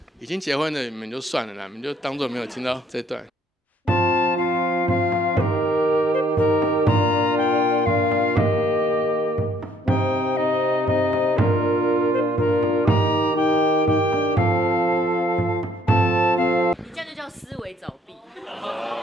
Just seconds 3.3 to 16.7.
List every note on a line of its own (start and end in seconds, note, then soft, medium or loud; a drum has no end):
3.87 5.34 F3 medium
3.87 4.34 C4 medium
3.87 4.35 F4 medium
3.87 4.34 A5 medium
3.87 frame drum medium
4.37 4.87 C4 medium
4.37 4.87 F4 medium
4.37 4.86 F5 medium
4.87 5.39 C4 medium
4.87 5.41 F4 medium
4.87 5.38 F5 medium
4.87 frame drum soft
5.12 frame drum soft
5.37 6.88 D#3 medium
5.37 6.37 D#4 medium
5.37 6.37 G4 medium
5.37 5.42 C5 medium
5.37 frame drum medium
5.41 6.12 A#4 medium
6.14 6.20 C5 medium
6.37 6.89 D#4 medium
6.37 6.90 G4 medium
6.37 6.86 A#4 medium
6.37 frame drum soft
6.62 frame drum soft
6.87 8.38 A#2 medium
6.87 7.85 D4 medium
6.87 7.86 F4 medium
6.87 7.35 A#5 medium
6.87 frame drum medium
7.38 7.87 G5 medium
7.86 8.37 D4 medium
7.86 8.38 F4 medium
7.86 8.39 F5 medium
7.86 frame drum soft
8.12 frame drum medium
8.36 9.62 D#3 medium
8.36 9.62 A#3 medium
8.36 9.62 G4 medium
8.36 9.38 D#5 medium
8.36 frame drum medium
9.38 frame drum soft
9.63 frame drum soft
9.86 11.33 C3 medium
9.86 10.33 C4 medium
9.86 10.33 D#4 medium
9.86 10.38 G5 medium
9.86 frame drum medium
10.37 10.86 C4 medium
10.37 10.87 D#4 medium
10.37 10.87 D#5 medium
10.87 11.40 C4 medium
10.87 11.39 D#4 medium
10.87 11.38 D#5 medium
10.87 frame drum soft
11.13 frame drum soft
11.37 12.84 A#2 medium
11.37 12.37 D4 medium
11.37 12.37 F4 medium
11.37 12.12 A#4 medium
11.37 frame drum medium
12.14 12.20 C5 medium
12.38 12.89 D4 medium
12.38 12.87 F4 medium
12.38 12.86 A#4 medium
12.38 frame drum soft
12.63 frame drum soft
12.86 14.34 D#3 medium
12.86 13.36 D#4 medium
12.86 13.36 G4 medium
12.86 13.36 A#5 medium
12.86 frame drum medium
13.36 13.86 D#4 medium
13.36 13.85 G4 medium
13.36 13.86 G5 medium
13.86 13.98 D#4 medium
13.86 14.39 G4 medium
13.86 14.36 G5 medium
13.86 frame drum medium
14.12 14.39 D4 medium
14.12 frame drum soft
14.36 15.61 F3 medium
14.36 15.64 C4 medium
14.36 15.64 A4 medium
14.36 15.61 F5 medium
14.36 frame drum medium
15.38 frame drum soft
15.63 frame drum soft
15.87 16.73 F3 medium
15.87 16.35 C4 medium
15.87 16.35 A4 medium
15.87 16.34 A5 medium
15.87 frame drum medium
16.37 16.73 C4 medium
16.37 16.73 A4 medium
16.37 16.73 F5 medium